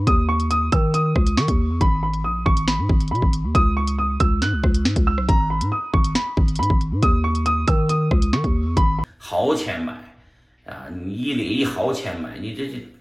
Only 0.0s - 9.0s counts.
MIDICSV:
0, 0, Header, 1, 4, 480
1, 0, Start_track
1, 0, Tempo, 434783
1, 77, Time_signature, 4, 2, 24, 8
1, 9983, End_track
2, 0, Start_track
2, 0, Title_t, "Grand piano"
2, 0, Program_c, 0, 0
2, 76, Note_on_c, 0, 87, 98
2, 278, Note_off_c, 0, 87, 0
2, 315, Note_on_c, 0, 85, 90
2, 517, Note_off_c, 0, 85, 0
2, 557, Note_on_c, 0, 87, 94
2, 759, Note_off_c, 0, 87, 0
2, 797, Note_on_c, 0, 88, 82
2, 999, Note_off_c, 0, 88, 0
2, 1036, Note_on_c, 0, 87, 93
2, 1488, Note_off_c, 0, 87, 0
2, 1518, Note_on_c, 0, 85, 89
2, 1969, Note_off_c, 0, 85, 0
2, 1998, Note_on_c, 0, 83, 100
2, 2199, Note_off_c, 0, 83, 0
2, 2239, Note_on_c, 0, 83, 81
2, 2440, Note_off_c, 0, 83, 0
2, 2477, Note_on_c, 0, 87, 76
2, 2679, Note_off_c, 0, 87, 0
2, 2714, Note_on_c, 0, 85, 88
2, 2917, Note_off_c, 0, 85, 0
2, 2957, Note_on_c, 0, 83, 83
2, 3408, Note_off_c, 0, 83, 0
2, 3435, Note_on_c, 0, 83, 90
2, 3638, Note_off_c, 0, 83, 0
2, 3915, Note_on_c, 0, 87, 109
2, 4118, Note_off_c, 0, 87, 0
2, 4158, Note_on_c, 0, 85, 85
2, 4359, Note_off_c, 0, 85, 0
2, 4399, Note_on_c, 0, 87, 85
2, 4600, Note_off_c, 0, 87, 0
2, 4638, Note_on_c, 0, 88, 85
2, 4839, Note_off_c, 0, 88, 0
2, 4876, Note_on_c, 0, 90, 92
2, 5553, Note_off_c, 0, 90, 0
2, 5598, Note_on_c, 0, 88, 78
2, 5799, Note_off_c, 0, 88, 0
2, 5835, Note_on_c, 0, 82, 113
2, 6038, Note_off_c, 0, 82, 0
2, 6076, Note_on_c, 0, 83, 84
2, 6278, Note_off_c, 0, 83, 0
2, 6316, Note_on_c, 0, 87, 79
2, 6518, Note_off_c, 0, 87, 0
2, 6556, Note_on_c, 0, 85, 86
2, 6758, Note_off_c, 0, 85, 0
2, 6796, Note_on_c, 0, 83, 84
2, 7248, Note_off_c, 0, 83, 0
2, 7276, Note_on_c, 0, 83, 87
2, 7478, Note_off_c, 0, 83, 0
2, 7757, Note_on_c, 0, 87, 105
2, 7959, Note_off_c, 0, 87, 0
2, 7995, Note_on_c, 0, 85, 88
2, 8198, Note_off_c, 0, 85, 0
2, 8237, Note_on_c, 0, 87, 94
2, 8439, Note_off_c, 0, 87, 0
2, 8478, Note_on_c, 0, 88, 83
2, 8680, Note_off_c, 0, 88, 0
2, 8717, Note_on_c, 0, 87, 93
2, 9168, Note_off_c, 0, 87, 0
2, 9199, Note_on_c, 0, 85, 89
2, 9649, Note_off_c, 0, 85, 0
2, 9678, Note_on_c, 0, 83, 103
2, 9879, Note_off_c, 0, 83, 0
2, 9918, Note_on_c, 0, 83, 77
2, 9983, Note_off_c, 0, 83, 0
2, 9983, End_track
3, 0, Start_track
3, 0, Title_t, "808-style bass"
3, 0, Program_c, 1, 38
3, 77, Note_on_c, 1, 39, 116
3, 768, Note_off_c, 1, 39, 0
3, 798, Note_on_c, 1, 51, 102
3, 1258, Note_off_c, 1, 51, 0
3, 1276, Note_on_c, 1, 37, 108
3, 1517, Note_on_c, 1, 51, 104
3, 1534, Note_off_c, 1, 37, 0
3, 1631, Note_off_c, 1, 51, 0
3, 1636, Note_on_c, 1, 39, 109
3, 1876, Note_on_c, 1, 40, 103
3, 1893, Note_off_c, 1, 39, 0
3, 1991, Note_off_c, 1, 40, 0
3, 1997, Note_on_c, 1, 32, 112
3, 2477, Note_on_c, 1, 34, 99
3, 2493, Note_off_c, 1, 32, 0
3, 2705, Note_off_c, 1, 34, 0
3, 2717, Note_on_c, 1, 32, 104
3, 3077, Note_on_c, 1, 44, 102
3, 3093, Note_off_c, 1, 32, 0
3, 3191, Note_off_c, 1, 44, 0
3, 3196, Note_on_c, 1, 32, 114
3, 3437, Note_on_c, 1, 47, 104
3, 3453, Note_off_c, 1, 32, 0
3, 3551, Note_off_c, 1, 47, 0
3, 3557, Note_on_c, 1, 32, 110
3, 3797, Note_on_c, 1, 39, 101
3, 3813, Note_off_c, 1, 32, 0
3, 3911, Note_off_c, 1, 39, 0
3, 3917, Note_on_c, 1, 37, 113
3, 4608, Note_off_c, 1, 37, 0
3, 4638, Note_on_c, 1, 37, 105
3, 4877, Note_on_c, 1, 44, 97
3, 4894, Note_off_c, 1, 37, 0
3, 4997, Note_on_c, 1, 37, 102
3, 5013, Note_off_c, 1, 44, 0
3, 5111, Note_off_c, 1, 37, 0
3, 5116, Note_on_c, 1, 37, 110
3, 5357, Note_on_c, 1, 44, 99
3, 5373, Note_off_c, 1, 37, 0
3, 5471, Note_off_c, 1, 44, 0
3, 5477, Note_on_c, 1, 37, 110
3, 5717, Note_on_c, 1, 35, 105
3, 5734, Note_off_c, 1, 37, 0
3, 5831, Note_off_c, 1, 35, 0
3, 5837, Note_on_c, 1, 32, 110
3, 6197, Note_on_c, 1, 44, 100
3, 6213, Note_off_c, 1, 32, 0
3, 6311, Note_off_c, 1, 44, 0
3, 6558, Note_on_c, 1, 32, 99
3, 6788, Note_off_c, 1, 32, 0
3, 7036, Note_on_c, 1, 32, 108
3, 7277, Note_on_c, 1, 44, 105
3, 7293, Note_off_c, 1, 32, 0
3, 7391, Note_off_c, 1, 44, 0
3, 7397, Note_on_c, 1, 32, 105
3, 7637, Note_on_c, 1, 44, 106
3, 7653, Note_off_c, 1, 32, 0
3, 7751, Note_off_c, 1, 44, 0
3, 7757, Note_on_c, 1, 39, 115
3, 8448, Note_off_c, 1, 39, 0
3, 8477, Note_on_c, 1, 51, 102
3, 8938, Note_off_c, 1, 51, 0
3, 8956, Note_on_c, 1, 37, 113
3, 9197, Note_on_c, 1, 51, 103
3, 9214, Note_off_c, 1, 37, 0
3, 9311, Note_off_c, 1, 51, 0
3, 9317, Note_on_c, 1, 39, 110
3, 9557, Note_on_c, 1, 40, 101
3, 9573, Note_off_c, 1, 39, 0
3, 9671, Note_off_c, 1, 40, 0
3, 9677, Note_on_c, 1, 32, 109
3, 9983, Note_off_c, 1, 32, 0
3, 9983, End_track
4, 0, Start_track
4, 0, Title_t, "Drums"
4, 77, Note_on_c, 9, 36, 118
4, 77, Note_on_c, 9, 42, 76
4, 187, Note_off_c, 9, 36, 0
4, 187, Note_off_c, 9, 42, 0
4, 437, Note_on_c, 9, 42, 45
4, 547, Note_off_c, 9, 42, 0
4, 557, Note_on_c, 9, 42, 80
4, 667, Note_off_c, 9, 42, 0
4, 797, Note_on_c, 9, 42, 87
4, 798, Note_on_c, 9, 36, 102
4, 907, Note_off_c, 9, 42, 0
4, 908, Note_off_c, 9, 36, 0
4, 1037, Note_on_c, 9, 42, 86
4, 1147, Note_off_c, 9, 42, 0
4, 1276, Note_on_c, 9, 36, 100
4, 1277, Note_on_c, 9, 37, 93
4, 1386, Note_off_c, 9, 36, 0
4, 1388, Note_off_c, 9, 37, 0
4, 1397, Note_on_c, 9, 42, 85
4, 1507, Note_off_c, 9, 42, 0
4, 1517, Note_on_c, 9, 38, 113
4, 1627, Note_off_c, 9, 38, 0
4, 1636, Note_on_c, 9, 36, 92
4, 1636, Note_on_c, 9, 42, 82
4, 1747, Note_off_c, 9, 36, 0
4, 1747, Note_off_c, 9, 42, 0
4, 1996, Note_on_c, 9, 42, 74
4, 1997, Note_on_c, 9, 36, 120
4, 2107, Note_off_c, 9, 36, 0
4, 2107, Note_off_c, 9, 42, 0
4, 2357, Note_on_c, 9, 42, 79
4, 2467, Note_off_c, 9, 42, 0
4, 2717, Note_on_c, 9, 36, 97
4, 2828, Note_off_c, 9, 36, 0
4, 2836, Note_on_c, 9, 42, 80
4, 2947, Note_off_c, 9, 42, 0
4, 2955, Note_on_c, 9, 38, 114
4, 2956, Note_on_c, 9, 42, 85
4, 3066, Note_off_c, 9, 38, 0
4, 3067, Note_off_c, 9, 42, 0
4, 3196, Note_on_c, 9, 36, 102
4, 3306, Note_off_c, 9, 36, 0
4, 3317, Note_on_c, 9, 42, 48
4, 3397, Note_off_c, 9, 42, 0
4, 3397, Note_on_c, 9, 42, 63
4, 3477, Note_off_c, 9, 42, 0
4, 3477, Note_on_c, 9, 42, 80
4, 3557, Note_on_c, 9, 36, 88
4, 3587, Note_off_c, 9, 42, 0
4, 3667, Note_off_c, 9, 36, 0
4, 3677, Note_on_c, 9, 42, 75
4, 3787, Note_off_c, 9, 42, 0
4, 3917, Note_on_c, 9, 36, 123
4, 3917, Note_on_c, 9, 42, 76
4, 4027, Note_off_c, 9, 36, 0
4, 4027, Note_off_c, 9, 42, 0
4, 4277, Note_on_c, 9, 42, 74
4, 4387, Note_off_c, 9, 42, 0
4, 4636, Note_on_c, 9, 42, 84
4, 4637, Note_on_c, 9, 36, 96
4, 4747, Note_off_c, 9, 42, 0
4, 4748, Note_off_c, 9, 36, 0
4, 4876, Note_on_c, 9, 38, 69
4, 4877, Note_on_c, 9, 42, 84
4, 4986, Note_off_c, 9, 38, 0
4, 4987, Note_off_c, 9, 42, 0
4, 5116, Note_on_c, 9, 36, 96
4, 5118, Note_on_c, 9, 37, 92
4, 5226, Note_off_c, 9, 36, 0
4, 5228, Note_off_c, 9, 37, 0
4, 5237, Note_on_c, 9, 42, 86
4, 5347, Note_off_c, 9, 42, 0
4, 5357, Note_on_c, 9, 38, 113
4, 5467, Note_off_c, 9, 38, 0
4, 5477, Note_on_c, 9, 36, 87
4, 5477, Note_on_c, 9, 42, 86
4, 5587, Note_off_c, 9, 36, 0
4, 5587, Note_off_c, 9, 42, 0
4, 5718, Note_on_c, 9, 37, 71
4, 5828, Note_off_c, 9, 37, 0
4, 5837, Note_on_c, 9, 36, 118
4, 5837, Note_on_c, 9, 42, 76
4, 5947, Note_off_c, 9, 36, 0
4, 5947, Note_off_c, 9, 42, 0
4, 6197, Note_on_c, 9, 42, 81
4, 6307, Note_off_c, 9, 42, 0
4, 6558, Note_on_c, 9, 36, 97
4, 6668, Note_off_c, 9, 36, 0
4, 6677, Note_on_c, 9, 42, 82
4, 6787, Note_off_c, 9, 42, 0
4, 6796, Note_on_c, 9, 38, 114
4, 6797, Note_on_c, 9, 42, 85
4, 6906, Note_off_c, 9, 38, 0
4, 6907, Note_off_c, 9, 42, 0
4, 7036, Note_on_c, 9, 36, 100
4, 7146, Note_off_c, 9, 36, 0
4, 7157, Note_on_c, 9, 42, 49
4, 7237, Note_off_c, 9, 42, 0
4, 7237, Note_on_c, 9, 42, 66
4, 7317, Note_off_c, 9, 42, 0
4, 7317, Note_on_c, 9, 42, 83
4, 7397, Note_on_c, 9, 36, 88
4, 7427, Note_off_c, 9, 42, 0
4, 7507, Note_off_c, 9, 36, 0
4, 7516, Note_on_c, 9, 42, 76
4, 7627, Note_off_c, 9, 42, 0
4, 7756, Note_on_c, 9, 42, 75
4, 7757, Note_on_c, 9, 36, 122
4, 7867, Note_off_c, 9, 36, 0
4, 7867, Note_off_c, 9, 42, 0
4, 8116, Note_on_c, 9, 42, 46
4, 8227, Note_off_c, 9, 42, 0
4, 8237, Note_on_c, 9, 42, 75
4, 8347, Note_off_c, 9, 42, 0
4, 8477, Note_on_c, 9, 36, 103
4, 8477, Note_on_c, 9, 42, 83
4, 8587, Note_off_c, 9, 42, 0
4, 8588, Note_off_c, 9, 36, 0
4, 8717, Note_on_c, 9, 42, 86
4, 8827, Note_off_c, 9, 42, 0
4, 8956, Note_on_c, 9, 36, 101
4, 8958, Note_on_c, 9, 37, 90
4, 9066, Note_off_c, 9, 36, 0
4, 9068, Note_off_c, 9, 37, 0
4, 9077, Note_on_c, 9, 42, 85
4, 9187, Note_off_c, 9, 42, 0
4, 9197, Note_on_c, 9, 38, 114
4, 9307, Note_off_c, 9, 38, 0
4, 9317, Note_on_c, 9, 36, 89
4, 9317, Note_on_c, 9, 42, 86
4, 9427, Note_off_c, 9, 36, 0
4, 9427, Note_off_c, 9, 42, 0
4, 9677, Note_on_c, 9, 36, 120
4, 9677, Note_on_c, 9, 42, 77
4, 9787, Note_off_c, 9, 36, 0
4, 9787, Note_off_c, 9, 42, 0
4, 9983, End_track
0, 0, End_of_file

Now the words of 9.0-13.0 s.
毫钱买啊，你一厘一毫钱买，你这这